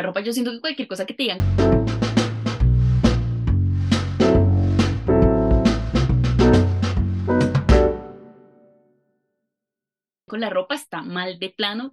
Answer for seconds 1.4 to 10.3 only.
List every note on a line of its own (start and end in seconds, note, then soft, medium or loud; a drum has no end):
1.40 1.68 F#1 medium
1.58 1.71 F#3 medium
1.58 1.72 C4 medium
1.58 1.72 E4 medium
1.58 1.72 A4 medium
1.58 snare soft
1.72 2.56 A1 medium
1.72 brush sweep soft
1.72 kick soft
1.87 snare soft
2.02 snare soft
2.17 snare medium
2.17 hi-hat pedal medium
2.46 snare soft
2.60 3.01 B1 medium
2.60 brush sweep soft
2.60 kick soft
3.03 3.44 A#1 medium
3.03 snare medium
3.03 hi-hat pedal soft
3.47 4.31 F#1 medium
3.47 brush sweep soft
3.47 kick soft
3.91 snare medium
3.91 hi-hat pedal medium
4.20 4.33 F#3 medium
4.20 4.34 C4 medium
4.20 4.34 E4 medium
4.20 4.34 A4 medium
4.20 snare soft
4.35 4.89 F#1 medium
4.35 brush sweep soft
4.35 kick soft
4.79 snare medium
4.79 hi-hat pedal medium
4.92 5.06 A1 medium
5.07 5.21 E1 medium
5.07 5.63 F#3 medium
5.07 5.63 C4 medium
5.07 5.64 E4 medium
5.07 5.64 A4 medium
5.22 5.91 A1 medium
5.22 brush sweep medium
5.22 kick soft
5.51 kick soft
5.65 snare medium
5.65 hi-hat pedal soft
5.93 6.08 C2 medium
5.93 snare soft
6.09 6.50 B1 medium
6.09 brush sweep soft
6.09 kick soft
6.24 snare soft
6.39 6.52 F#3 medium
6.39 6.53 B3 medium
6.39 6.53 D#4 medium
6.39 6.53 A4 medium
6.39 snare soft
6.52 6.93 F#2 medium
6.52 snare medium
6.52 hi-hat pedal medium
6.82 snare soft
6.97 7.65 F#1 medium
6.97 brush sweep medium
6.97 kick soft
7.27 7.40 F#3 medium
7.27 7.40 B3 soft
7.27 7.40 D#4 medium
7.27 7.41 B4 medium
7.40 hi-hat pedal soft
7.40 mid tom soft
7.55 mid tom soft
7.69 7.83 E2 medium
7.69 7.83 G3 medium
7.69 7.83 D4 medium
7.69 7.84 F#4 medium
7.69 7.84 A4 medium
7.69 kick medium
7.69 snare medium
7.69 crash medium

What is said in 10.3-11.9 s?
con la ropa está mal de plano